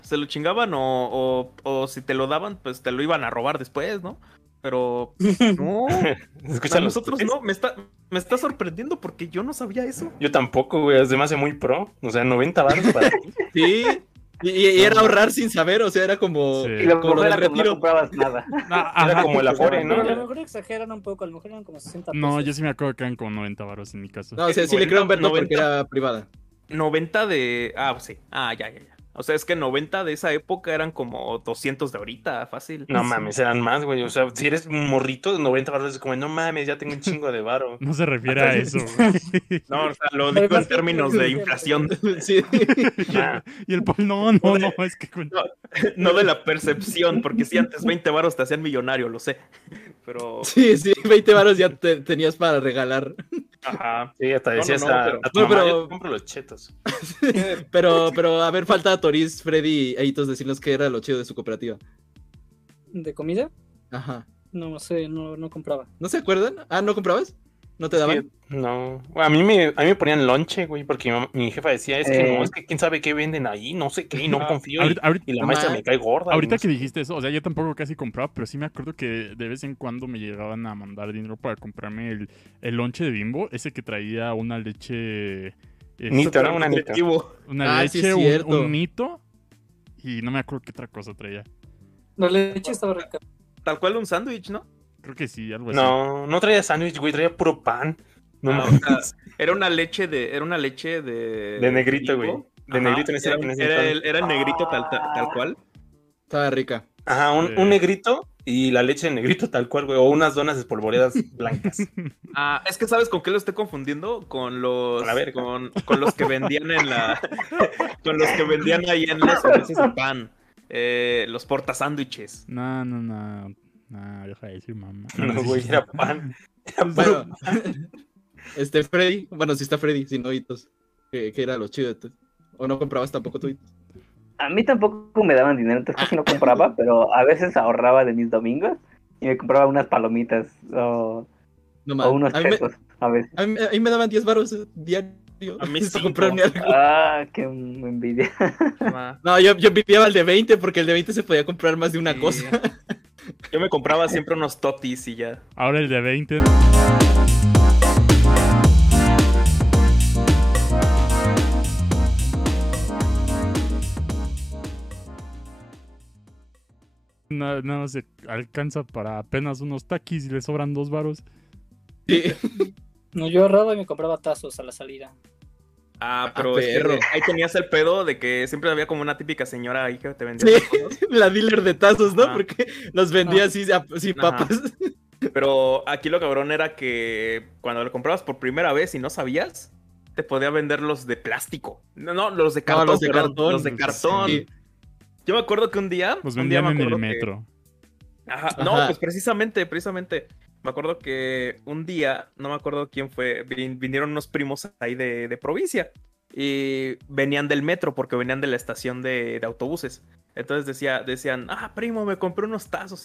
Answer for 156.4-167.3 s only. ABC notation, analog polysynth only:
X:1
M:4/4
L:1/16
Q:"Swing 16ths" 1/4=110
K:Bbmix
V:1 name="Analog polysynth"
[A,CDF]2 [A,CDF]3 [A,CDF] z2 [A,CDF] z [A,CDF] z2 [A,CDF]3 | z2 [G,B,DF]3 [G,B,DF] z2 [G,B,DF] z2 [G,B,DF]4 [F,B,CE]- | [F,B,CE]2 [F,B,CE]3 [F,B,CE] z2 [F,B,CE] z2 [F,B,CE]4 [A,B,_DE]- | [A,B,_DE]2 [A,B,DE]3 [A,B,DE] z2 [A,B,DE] z2 [A,B,DE]4 [A,C=DF]- |
[A,CDF]2 [A,CDF]3 [A,CDF] z2 [A,CDF] z2 [A,CDF]4 [A,CDF] |]